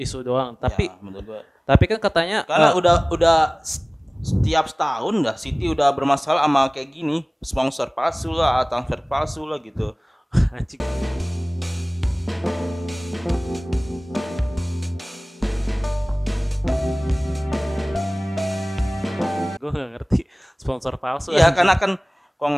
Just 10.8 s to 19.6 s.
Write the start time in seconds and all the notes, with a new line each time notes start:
Already playing: C2 F3 A#3 C4 G4
11.02 snare
11.20 F2, open hi-hat
11.62 open hi-hat
12.03 kick, open hi-hat
12.28 snare
12.44 F3 A#3 C4 A4, snare, open hi-hat, tabla na
12.89 open hi-hat
13.13 snare
13.26 F3 A#3, open hi-hat
13.30 C4, kick
13.34 G4
13.55 closed hi-hat
13.73 kick, open hi-hat
14.15 snare, open hi-hat, tabla na
14.39 kick
14.57 F2, open hi-hat
14.82 closed hi-hat
15.00 open hi-hat
15.42 G1, snare, open hi-hat
15.67 snare
15.84 open hi-hat, tabla na
16.08 G1
16.26 snare, open hi-hat
16.51 closed hi-hat
16.64 D2 F3 G3 C4 G4, kick, open hi-hat
16.68 E3 G4 E5
17.10 kick, open hi-hat
17.35 closed hi-hat
17.52 snare, open hi-hat, tabla na
17.78 snare
17.95 G2 F5, open hi-hat
18.37 E5, open hi-hat
18.78 kick, open hi-hat
19.04 snare
19.19 F3 C4 E4 G5, snare, open hi-hat, tabla na
19.24 A4